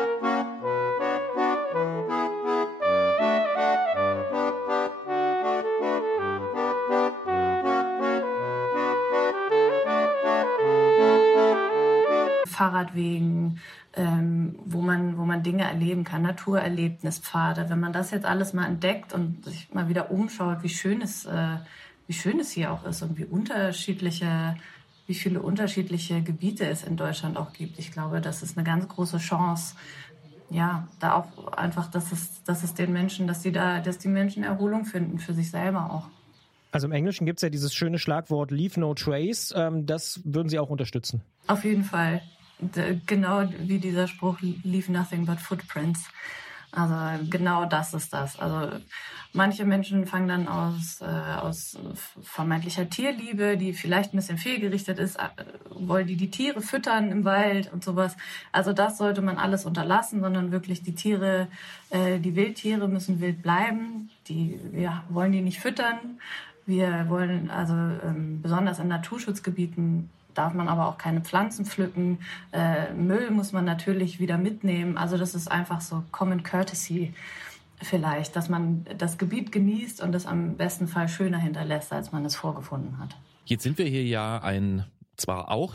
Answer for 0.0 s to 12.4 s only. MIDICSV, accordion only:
0, 0, Header, 1, 2, 480
1, 0, Start_track
1, 0, Key_signature, 2, "minor"
1, 0, Tempo, 370370
1, 785, Time_signature, 3, 2, 24, 8
1, 16133, End_track
2, 0, Start_track
2, 0, Title_t, "Accordion"
2, 0, Program_c, 0, 21
2, 278, Note_on_c, 0, 58, 67
2, 283, Note_on_c, 0, 61, 52
2, 294, Note_on_c, 0, 66, 81
2, 527, Note_off_c, 0, 58, 0
2, 530, Note_off_c, 0, 61, 0
2, 535, Note_off_c, 0, 66, 0
2, 789, Note_on_c, 0, 47, 60
2, 1156, Note_off_c, 0, 47, 0
2, 1269, Note_on_c, 0, 59, 53
2, 1284, Note_on_c, 0, 62, 51
2, 1295, Note_on_c, 0, 66, 61
2, 1506, Note_off_c, 0, 59, 0
2, 1513, Note_off_c, 0, 62, 0
2, 1519, Note_off_c, 0, 66, 0
2, 1754, Note_on_c, 0, 59, 59
2, 1764, Note_on_c, 0, 62, 54
2, 1771, Note_on_c, 0, 66, 72
2, 1987, Note_off_c, 0, 59, 0
2, 1991, Note_off_c, 0, 62, 0
2, 1995, Note_off_c, 0, 66, 0
2, 2235, Note_on_c, 0, 52, 65
2, 2592, Note_off_c, 0, 52, 0
2, 2697, Note_on_c, 0, 59, 64
2, 2699, Note_on_c, 0, 64, 49
2, 2716, Note_on_c, 0, 68, 59
2, 2930, Note_off_c, 0, 59, 0
2, 2931, Note_off_c, 0, 64, 0
2, 2940, Note_off_c, 0, 68, 0
2, 3158, Note_on_c, 0, 59, 57
2, 3170, Note_on_c, 0, 64, 50
2, 3185, Note_on_c, 0, 68, 70
2, 3399, Note_off_c, 0, 59, 0
2, 3405, Note_off_c, 0, 64, 0
2, 3412, Note_off_c, 0, 68, 0
2, 3660, Note_on_c, 0, 42, 67
2, 4019, Note_off_c, 0, 42, 0
2, 4138, Note_on_c, 0, 57, 60
2, 4145, Note_on_c, 0, 62, 58
2, 4155, Note_on_c, 0, 66, 74
2, 4368, Note_off_c, 0, 57, 0
2, 4371, Note_off_c, 0, 62, 0
2, 4376, Note_off_c, 0, 66, 0
2, 4607, Note_on_c, 0, 57, 63
2, 4618, Note_on_c, 0, 62, 53
2, 4626, Note_on_c, 0, 66, 80
2, 4845, Note_off_c, 0, 57, 0
2, 4850, Note_off_c, 0, 62, 0
2, 4854, Note_off_c, 0, 66, 0
2, 5098, Note_on_c, 0, 43, 58
2, 5460, Note_off_c, 0, 43, 0
2, 5578, Note_on_c, 0, 59, 53
2, 5588, Note_on_c, 0, 62, 57
2, 5601, Note_on_c, 0, 67, 60
2, 5811, Note_off_c, 0, 59, 0
2, 5816, Note_off_c, 0, 62, 0
2, 5822, Note_off_c, 0, 67, 0
2, 6052, Note_on_c, 0, 59, 51
2, 6067, Note_on_c, 0, 62, 45
2, 6069, Note_on_c, 0, 67, 63
2, 6294, Note_off_c, 0, 59, 0
2, 6301, Note_off_c, 0, 62, 0
2, 6302, Note_off_c, 0, 67, 0
2, 6528, Note_on_c, 0, 50, 65
2, 6902, Note_off_c, 0, 50, 0
2, 7015, Note_on_c, 0, 57, 51
2, 7026, Note_on_c, 0, 62, 50
2, 7043, Note_on_c, 0, 66, 59
2, 7257, Note_off_c, 0, 57, 0
2, 7262, Note_off_c, 0, 62, 0
2, 7271, Note_off_c, 0, 66, 0
2, 7501, Note_on_c, 0, 57, 57
2, 7517, Note_on_c, 0, 62, 52
2, 7519, Note_on_c, 0, 66, 59
2, 7740, Note_off_c, 0, 57, 0
2, 7748, Note_off_c, 0, 62, 0
2, 7750, Note_off_c, 0, 66, 0
2, 7996, Note_on_c, 0, 43, 54
2, 8355, Note_off_c, 0, 43, 0
2, 8460, Note_on_c, 0, 59, 49
2, 8467, Note_on_c, 0, 62, 49
2, 8482, Note_on_c, 0, 67, 60
2, 8694, Note_off_c, 0, 59, 0
2, 8698, Note_off_c, 0, 62, 0
2, 8705, Note_off_c, 0, 67, 0
2, 8919, Note_on_c, 0, 59, 62
2, 8939, Note_on_c, 0, 62, 53
2, 8946, Note_on_c, 0, 67, 78
2, 9160, Note_off_c, 0, 59, 0
2, 9170, Note_off_c, 0, 62, 0
2, 9173, Note_off_c, 0, 67, 0
2, 9409, Note_on_c, 0, 42, 62
2, 9771, Note_off_c, 0, 42, 0
2, 9879, Note_on_c, 0, 58, 58
2, 9880, Note_on_c, 0, 61, 51
2, 9898, Note_on_c, 0, 66, 74
2, 10116, Note_off_c, 0, 58, 0
2, 10116, Note_off_c, 0, 61, 0
2, 10125, Note_off_c, 0, 66, 0
2, 10356, Note_on_c, 0, 58, 62
2, 10357, Note_on_c, 0, 61, 58
2, 10374, Note_on_c, 0, 66, 71
2, 10594, Note_off_c, 0, 58, 0
2, 10595, Note_off_c, 0, 61, 0
2, 10603, Note_off_c, 0, 66, 0
2, 10848, Note_on_c, 0, 47, 67
2, 11211, Note_off_c, 0, 47, 0
2, 11317, Note_on_c, 0, 59, 67
2, 11323, Note_on_c, 0, 62, 66
2, 11340, Note_on_c, 0, 66, 67
2, 11560, Note_off_c, 0, 59, 0
2, 11563, Note_off_c, 0, 62, 0
2, 11571, Note_off_c, 0, 66, 0
2, 11797, Note_on_c, 0, 59, 72
2, 11804, Note_on_c, 0, 62, 56
2, 11822, Note_on_c, 0, 66, 70
2, 12046, Note_off_c, 0, 59, 0
2, 12049, Note_off_c, 0, 62, 0
2, 12058, Note_off_c, 0, 66, 0
2, 12297, Note_on_c, 0, 50, 60
2, 12669, Note_off_c, 0, 50, 0
2, 12768, Note_on_c, 0, 57, 57
2, 12772, Note_on_c, 0, 62, 64
2, 12785, Note_on_c, 0, 66, 60
2, 13015, Note_off_c, 0, 57, 0
2, 13017, Note_off_c, 0, 62, 0
2, 13023, Note_off_c, 0, 66, 0
2, 13247, Note_on_c, 0, 57, 67
2, 13265, Note_on_c, 0, 62, 60
2, 13275, Note_on_c, 0, 66, 71
2, 13496, Note_off_c, 0, 57, 0
2, 13505, Note_off_c, 0, 62, 0
2, 13509, Note_off_c, 0, 66, 0
2, 13754, Note_on_c, 0, 49, 72
2, 14117, Note_off_c, 0, 49, 0
2, 14221, Note_on_c, 0, 57, 63
2, 14226, Note_on_c, 0, 61, 58
2, 14240, Note_on_c, 0, 64, 77
2, 14458, Note_off_c, 0, 57, 0
2, 14461, Note_off_c, 0, 61, 0
2, 14468, Note_off_c, 0, 64, 0
2, 14692, Note_on_c, 0, 57, 72
2, 14706, Note_on_c, 0, 61, 79
2, 14716, Note_on_c, 0, 64, 83
2, 14932, Note_off_c, 0, 57, 0
2, 14938, Note_off_c, 0, 61, 0
2, 14944, Note_off_c, 0, 64, 0
2, 15195, Note_on_c, 0, 50, 59
2, 15549, Note_off_c, 0, 50, 0
2, 15654, Note_on_c, 0, 57, 63
2, 15666, Note_on_c, 0, 62, 50
2, 15672, Note_on_c, 0, 66, 68
2, 15889, Note_off_c, 0, 57, 0
2, 15895, Note_off_c, 0, 62, 0
2, 15898, Note_off_c, 0, 66, 0
2, 16133, End_track
0, 0, End_of_file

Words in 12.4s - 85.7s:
Fahrradwegen, ähm, wo man, wo man Dinge erleben kann, Naturerlebnispfade. Wenn man das jetzt alles mal entdeckt und sich mal wieder umschaut, wie schön es, äh, wie schön es hier auch ist und wie unterschiedliche, wie viele unterschiedliche Gebiete es in Deutschland auch gibt. Ich glaube, das ist eine ganz große Chance, ja, da auch einfach, dass es, dass es den Menschen, dass die da, dass die Menschen Erholung finden für sich selber auch. Also im Englischen gibt es ja dieses schöne Schlagwort Leave No Trace. Ähm, das würden Sie auch unterstützen? Auf jeden Fall. Genau wie dieser Spruch Leave Nothing but Footprints. Also genau das ist das. Also manche Menschen fangen dann aus, äh, aus vermeintlicher Tierliebe, die vielleicht ein bisschen fehlgerichtet ist, äh, wollen die die Tiere füttern im Wald und sowas. Also das sollte man alles unterlassen, sondern wirklich die Tiere, äh, die Wildtiere müssen wild bleiben. Die, wir wollen die nicht füttern. Wir wollen also ähm, besonders in Naturschutzgebieten darf man aber auch keine Pflanzen pflücken. Äh, Müll muss man natürlich wieder mitnehmen. Also das ist einfach so Common Courtesy vielleicht, dass man das Gebiet genießt und es am besten Fall schöner hinterlässt, als man es vorgefunden hat. Jetzt sind wir hier ja ein zwar auch